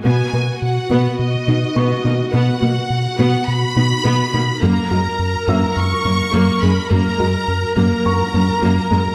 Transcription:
<<
  \new Staff \with { instrumentName = "Grand piano" } { \time 4/4 \key b \major \tempo 4 = 105 r2. cis'''4~ | cis'''2 r2 | r4. <e'' e'''>2~ <e'' e'''>8~ | <e'' e'''>8 r4. cis'''2 | }
  \new Staff \with { instrumentName = "Violin section" } { \time 4/4 \key b \major gis''4 fis''4 dis''2 | fis''2 b''2 | ais''2 cis'''4. b''8 | ais''4. ais''2~ ais''8 | }
  \new Staff \with { instrumentName = "Synth arpeggio sound" } { \time 4/4 \key b \major b8 b'8 r8 b8 r8 dis'8 b8 dis'8 | b8 b'8 r8 b8 r8 dis'8 b8 dis'8 | fis8 fis'8 r8 fis8 r8 ais8 fis8 ais8 | fis8 fis'8 r8 fis8 r8 ais8 fis8 ais8 | }
  \new Staff \with { instrumentName = "Viola section" } { \time 4/4 \key b \major << { fis'1~ | fis'1 | ais'1~ | ais'1 | } \\ { b8 ais8 r8 b8 r8 b8 b8 ais8 | b8 ais8 r8 b8 r8 b8 b8 ais8 | ais8 gis8 r8 ais8 r8 ais8 ais8 gis8 | ais8 gis8 r8 ais8 r8 ais8 ais8 gis8 | } >> }
  \new Staff \with { instrumentName = "Analog synth bass" } { \clef bass \time 4/4 \key b \major b,8 b,8 b,8 b,8 b,8 b,8 b,8 b,8 | b,8 b,8 b,8 b,8 b,8 b,8 b,8 b,8 | fis,8 fis,8 fis,8 fis,8 fis,8 fis,8 fis,8 fis,8 | fis,8 fis,8 fis,8 fis,8 fis,8 fis,8 fis,8 fis,8 | }
  \new Staff \with { instrumentName = "Cello section" } { \clef bass \time 4/4 \key b \major b,8 b,8 r8 b,8 r8 b,8 b,8 b,8 | b,8 b,8 r8 b,8 r8 b,8 b,8 b,8 | fis,8 fis,8 r8 fis,8 r8 fis,8 fis,8 fis,8 | fis,8 fis,8 r8 fis,8 r8 fis,8 fis,8 fis,8 | }
>>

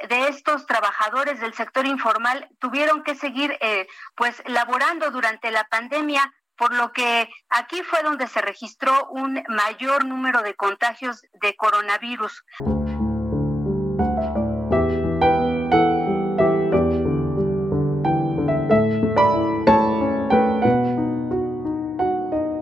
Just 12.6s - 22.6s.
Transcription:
<<
  \new Staff \with { instrumentName = "Grand piano" } { \time 3/4 \key d \mixolydian \tempo 4 = 90 <e'' a''>2 fis''16 e''16 d''8 | \key e \minor <g' e''>8. <b' g''>8. <a' fis''>4 <g' e''>8 | <g' d''>4 r4 \tuplet 3/2 { g''4 e''8 } | <a' e''>8. <d'' b''>8. <cis'' a''>4 <b' g''>8 |
<b' fis''>4 r4 fis''8 dis''8 | }
  \new Staff \with { instrumentName = "Grand piano" } { \clef bass \time 3/4 \key d \mixolydian d,8 a,8 d8 g8 d,8 a,8 | \key e \minor e,8 e8 b8 e8 g8 e8 | e,8 d8 g8 d8 e8 d8 | a,8 a8 e'8 a8 cis'8 a8 |
b,8 dis'8 fis'8 dis'8 fis'8 dis'8 | }
>>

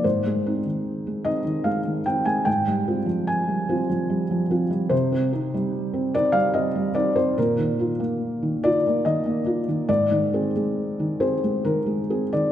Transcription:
<<
  \new Staff \with { instrumentName = "Felt piano" } { \time 3/4 \key aes \lydian \tempo 4 = 73 c''4. ees''8 f''8 g''16 aes''16 | g''4 aes''4. r8 | c''4. d''16 f''16 ees''8 d''16 c''16 | bes'4. d''8 ees''4 |
d''4. c''8 bes'8. d''16 | }
  \new Staff \with { instrumentName = "Felt piano" } { \time 3/4 \key aes \lydian aes,16 aes16 <c' ees'>16 ees8 aes16 <c' ees'>16 ees16 aes16 ees16 <c' ees'>16 aes16 | aes,16 g16 <c' f'>16 f8 g16 <c' f'>16 f16 g16 f16 <c' f'>16 g16 | c16 c'16 <c' ees'>16 g8 c'16 <c' ees'>16 g16 c'16 g16 <c' ees'>16 c'16 | bes,16 ees16 <ees' f'>16 bes8 ees16 <ees' f'>16 bes16 ees16 bes16 <ees' f'>16 ees16 |
aes,16 ees16 <c' aes'>16 aes8 ees16 <c' aes'>16 aes16 ees16 aes16 <c' aes'>16 ees16 | }
>>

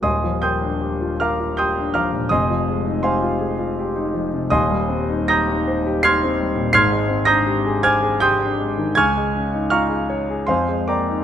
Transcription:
\new Staff \with { instrumentName = "Grand piano" } { \time 3/4 \key ees \major \tempo 4 = 80 << { <ees'' aes'' c''' ees'''>8 <g'' c''' ees''' g'''>4 <f'' bes'' d''' f'''>8 <g'' c''' ees''' g'''>8 <f'' bes'' d''' f'''>8 | <ees'' aes'' c''' ees'''>4 <c'' f'' aes'' c'''>2 | <ees'' aes'' c''' ees'''>4 <bes'' ees''' g''' bes'''>4 <c''' f''' aes''' c''''>4 | <c''' f''' aes''' c''''>8. <bes'' ees''' g''' bes'''>8. <aes'' d''' f''' aes'''>8 <g'' c''' ees''' g'''>4 |
<aes'' des''' f''' aes'''>4 <f'' bes'' des''' f'''>4 <c'' f'' aes'' c'''>8 <d'' g'' bes'' d'''>8 | } \\ { <ees,, ees,>16 f16 bes16 d'16 g'16 f'16 bes'16 f'16 g'16 d'16 f16 bes,16 | <f,, f,>16 f16 aes16 ees'16 g'16 f'16 aes'16 f'16 g'16 ees'16 f16 c16 | <ees,, ees,>16 g16 c'16 ees'16 g'16 ees'16 c''16 g'16 ees'16 c'16 g16 bes,16 | <aes,, aes,>16 aes16 c'16 d'16 g'16 aes'16 c''16 aes'16 g'16 d'16 aes16 ees16 |
des,16 aes16 des'16 ees'16 f'16 aes'16 des''16 aes'16 f,16 aes16 bes16 ees'16 | } >> }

